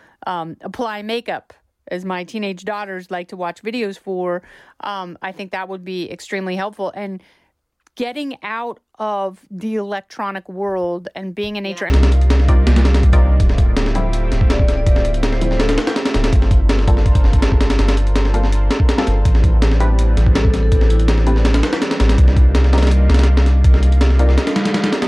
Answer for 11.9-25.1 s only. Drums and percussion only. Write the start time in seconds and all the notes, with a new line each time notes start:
11.94 snare, closed hi-hat
12.03 snare, closed hi-hat
12.12 closed hi-hat
12.21 closed hi-hat
12.30 snare, closed hi-hat
12.40 snare
12.48 kick, closed hi-hat
12.67 snare, closed hi-hat
12.76 snare, closed hi-hat
12.85 snare, closed hi-hat
12.94 snare, closed hi-hat
13.03 kick, closed hi-hat
13.13 kick, closed hi-hat
13.40 kick, closed hi-hat
13.49 snare
13.58 kick, closed hi-hat
13.77 snare, closed hi-hat
13.86 snare
13.95 closed hi-hat
14.13 closed hi-hat
14.32 snare, closed hi-hat
14.41 kick
14.50 snare, closed hi-hat
14.59 kick
14.68 snare, closed hi-hat
14.86 kick, closed hi-hat
14.96 snare
15.05 closed hi-hat
15.14 closed hi-hat
15.23 snare, closed hi-hat
15.33 snare
15.41 closed hi-hat
15.51 snare
15.60 snare, closed hi-hat
15.69 snare, closed hi-hat
15.78 snare, closed hi-hat
15.87 snare, closed hi-hat
15.96 snare, closed hi-hat
16.06 snare, closed hi-hat
16.14 snare, closed hi-hat
16.24 snare, closed hi-hat
16.33 kick, closed hi-hat
16.42 snare
16.51 kick, closed hi-hat
16.69 snare, closed hi-hat
16.79 snare
16.88 kick, closed hi-hat
16.97 snare
17.06 kick, closed hi-hat
17.15 kick, closed hi-hat
17.24 snare
17.33 kick, closed hi-hat
17.42 snare, closed hi-hat
17.52 kick
17.61 snare, closed hi-hat
17.70 snare, closed hi-hat
17.79 snare, closed hi-hat
17.89 snare, closed hi-hat
17.97 closed hi-hat
18.07 closed hi-hat
18.16 snare, closed hi-hat
18.25 snare
18.34 closed hi-hat
18.44 snare
18.53 closed hi-hat
18.71 snare, closed hi-hat
18.80 kick
18.89 snare, closed hi-hat
18.98 snare
19.07 snare, closed hi-hat
19.25 kick, closed hi-hat
19.35 snare
19.44 kick, closed hi-hat
19.62 snare, closed hi-hat
19.71 snare
19.80 closed hi-hat
19.99 closed hi-hat
20.17 snare, closed hi-hat
20.26 kick
20.35 snare, closed hi-hat
20.45 kick
20.54 snare, closed hi-hat
20.72 kick, closed hi-hat
20.81 snare
20.90 closed hi-hat
20.99 closed hi-hat
21.08 snare, closed hi-hat
21.18 snare
21.27 closed hi-hat
21.36 snare
21.45 snare, closed hi-hat
21.54 snare, closed hi-hat
21.63 snare, closed hi-hat
21.73 snare, closed hi-hat
21.82 snare, closed hi-hat
21.91 snare, closed hi-hat
22.00 snare, closed hi-hat
22.09 snare, closed hi-hat
22.18 kick, closed hi-hat
22.28 snare
22.36 kick, closed hi-hat
22.55 snare, closed hi-hat
22.64 snare
22.73 snare, closed hi-hat
22.78 snare, closed hi-hat
22.83 snare, closed hi-hat
22.87 snare, closed hi-hat
22.91 closed hi-hat
23.10 snare, closed hi-hat
23.14 snare, closed hi-hat
23.19 snare, closed hi-hat
23.23 snare, closed hi-hat
23.37 snare
23.46 snare, closed hi-hat
23.64 kick, closed hi-hat
23.74 snare
23.83 closed hi-hat
23.92 closed hi-hat
24.01 snare, closed hi-hat
24.10 snare
24.19 closed hi-hat
24.29 snare
24.38 snare, closed hi-hat
24.47 snare, closed hi-hat
24.56 snare, closed hi-hat
24.65 snare, closed hi-hat
24.74 snare, closed hi-hat
24.84 snare, closed hi-hat
24.93 snare, closed hi-hat
25.02 snare, closed hi-hat